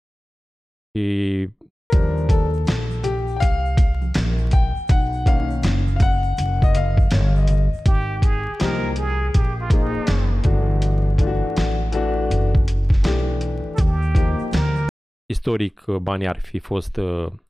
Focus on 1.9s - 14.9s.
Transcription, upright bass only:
1.93 D#2
2.67 A#1
3.42 C2
4.16 A#1
4.77 muted upright bass stroke
4.90 B1
5.63 F#1
6.38 F#1
7.12 G1
7.73 muted upright bass stroke
7.86 G#1
8.48 muted upright bass stroke
8.60 C2
9.35 A#1
9.96 muted upright bass stroke
10.08 F#1
10.45 G1
11.57 A1
12.30 F#1
13.05 B1
13.66 muted upright bass stroke
13.78 D#2
14.40 muted upright bass stroke
14.52 D2

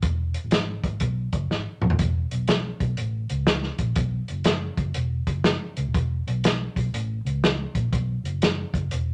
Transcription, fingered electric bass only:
0.03 E1
0.44 G#1
0.84 G#1
1.01 B1
1.33 F#1
1.50 G#1
1.83 E1
1.91 D#1
1.99 E1
2.32 B1
2.80 B1
2.98 A1
3.30 C#2
3.79 A#1
3.97 B1
4.30 F#1
4.78 F#1
4.96 E1
5.27 F#1
5.77 C#2
5.86 D#1
5.95 E1
6.27 B1
6.76 B1
6.94 A1
7.25 C#2
7.75 A#1
7.93 B1
8.24 F#1
8.74 F#1
8.92 E1

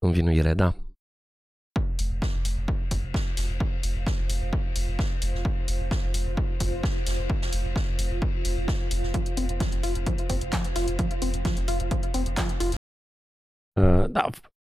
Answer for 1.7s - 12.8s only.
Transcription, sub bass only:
1.99 F1
2.11 F1
2.34 F1
2.45 F1
2.57 F1
2.91 F1
3.03 F1
3.37 F1
3.49 F1
3.83 F1
3.95 F1
4.18 F1
4.29 F1
4.41 F1
4.76 F1
4.88 F1
5.22 F1
5.34 F1
5.68 F1
5.80 F1
6.03 F1
6.14 F1
6.26 F1
6.60 F1
6.72 F1
7.07 F1
7.18 F1
7.53 F1
7.65 F1
7.88 F1
7.99 F1
8.11 F1
8.45 F1
8.57 F1
8.91 F1
9.03 F1
9.37 F1
9.49 F1
9.72 F1
9.83 F1
9.95 F1
10.30 F1
10.41 F1
10.76 F1
10.88 F1
11.22 F1
11.34 F1
11.57 F1
11.68 F1
11.80 F1
12.14 F1
12.26 F1
12.60 F1
12.72 F1

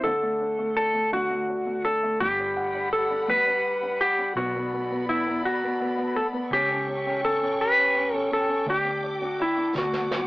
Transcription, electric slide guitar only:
0.04 A4
0.77 A4
1.13 F#4
1.85 A4
2.20 G4
2.93 A4
3.29 B4
4.01 G4
4.37 F#4
5.09 E4
5.45 F#4
6.16 A4
6.53 G4
7.25 A4
7.61 B4
8.15 A4
8.33 A4
8.70 G4
9.21 F#4
9.42 E4
9.78 F#4

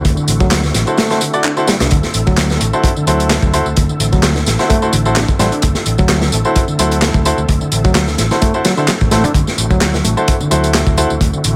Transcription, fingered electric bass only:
0.05 D2
0.28 A1
0.41 D2
0.74 A1
1.80 C2
1.92 D2
2.14 A1
2.27 D2
2.61 A1
3.07 D2
3.43 D2
3.66 D2
3.77 D2
4.00 A1
4.13 D2
4.47 A1
4.93 A1
5.39 A1
5.63 D2
5.86 A1
5.99 D2
6.33 A1
6.79 D2
7.14 D2
7.38 D2
7.49 D2
7.72 A1
7.85 D2
8.19 A1
9.01 A1
9.12 A1
9.24 F#2
9.34 D2
9.58 A1
9.71 D2
10.05 A1
10.52 D2
10.87 D2
11.11 D2
11.21 D2
11.45 A1

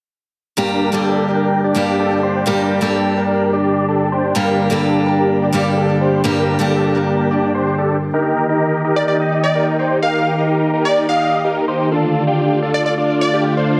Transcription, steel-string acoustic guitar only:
0.57 G2 G3 A#3 D4 G4
0.92 G2 G3 A#3 D4 G4
1.75 G2 G3 A#3 D4 G4
2.46 G2 G3 A#3 D4 G4
2.81 G2 G3 A#3 D4 G4
4.35 G2 G3 A#3 D4 G4
4.70 G2 G3 A#3 D4 G4
5.53 G2 G3 A#3 D4 G4
6.24 G2 G3 A#3 D4 G4
6.59 G2 G3 A#3 D4 G4

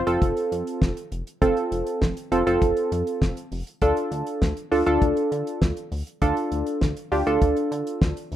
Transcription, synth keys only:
0.07 C4 F4 A4
1.42 C4 F4 A4
2.32 C4 F4 A4
2.47 C4 F4 A4
3.82 D4 F4 A4
4.72 D4 F4 A4
4.86 D4 F4 A4
6.22 D4 F4 A4
7.12 D4 F4 G4
7.27 D4 F4 A4

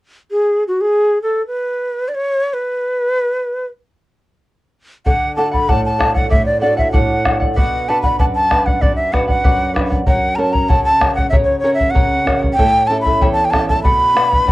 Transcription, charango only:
5.06 A4 D5 F#5
5.37 A4 D5 F#5
5.51 D5 F#5
5.68 A4 D5 F#5
5.98 A4 D5 F#5
6.14 D5 F#5
6.29 A4 D5 F#5
6.60 A4 D5 F#5
6.77 D5 F#5
6.92 A4 D5 F#5
7.24 A4 D5 F#5
7.40 D5 F#5
7.56 B4 D5 F#5
7.89 B4 D5 F#5
8.04 D5 F#5
8.19 B4 D5 F#5
8.50 B4 D5 F#5
8.66 D5 F#5
8.81 B4 D5 F#5
9.12 B4 D5 F#5
9.27 D5 F#5
9.44 B4 D5 F#5
9.73 B4 D5 F#5
9.90 D5 F#5
10.06 A#4 C#5 F#5
10.37 A#4 C#5 F#5
10.53 C#5 F#5
10.68 A#4 C#5 F#5
11.00 A#4 C#5 F#5
11.17 C#5 F#5
11.32 A#4 C#5 F#5
11.64 A#4 C#5 F#5
11.78 C#5 F#5
11.95 A#4 C#5 F#5
12.27 A#4 C#5 F#5
12.43 C#5 F#5
12.58 E4 A4 C#5 E5 G5
12.90 E4 A4 E5 G5
13.05 E4 A4 E5
13.22 E4 A4 C#5 E5 G5
13.52 E4 A4 E5 G5
13.69 E4 A4 E5
13.84 B4 D5 F#5
14.16 B4 D5 F#5
14.30 D5 F#5
14.47 B4 D5 F#5

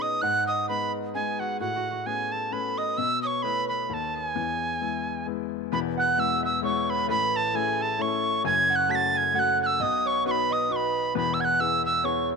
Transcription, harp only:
Already playing: G#4 B4 C#5
0.02 D#5
0.23 F#5
0.48 D#5
0.68 B4
1.14 G#4
1.40 F#4
1.61 F#4
1.76 F#4
1.91 F#4
2.07 G#4
2.32 A4
2.53 B4
2.78 D#5
2.98 E5
3.25 C#5
3.45 B4
3.70 B4
3.90 A4
4.15 G#4
5.72 B4
5.97 F#5
6.18 E5
6.43 E5
6.63 C#5
6.89 B4
6.94 B4
6.99 B4
7.09 B4
7.34 A4
7.55 G#4
7.80 A4
8.00 C#5
8.45 G#5
8.70 F#5
8.89 A5
9.15 G#5
9.35 F#5
9.80 D#5
10.05 C#5
10.26 B4
10.50 D#5
10.70 B4
11.15 B4
11.40 F#5
11.59 E5
11.84 E5
12.04 C#5

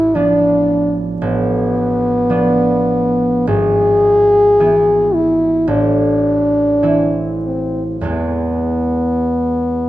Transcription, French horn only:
Already playing: E4
0.15 D4
1.21 B3
3.49 G#4
5.14 E4
5.68 D4
7.44 C4
8.08 B3

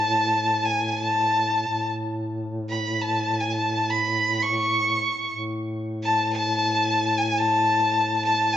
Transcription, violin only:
Already playing: A5
0.65 G#5
0.91 A5
2.69 B5
3.01 A5
3.40 G#5
3.52 A5
3.90 B5
4.42 C#6
6.03 A5
6.33 A5
7.18 G#5
7.38 A5
8.25 A5
8.53 G#5

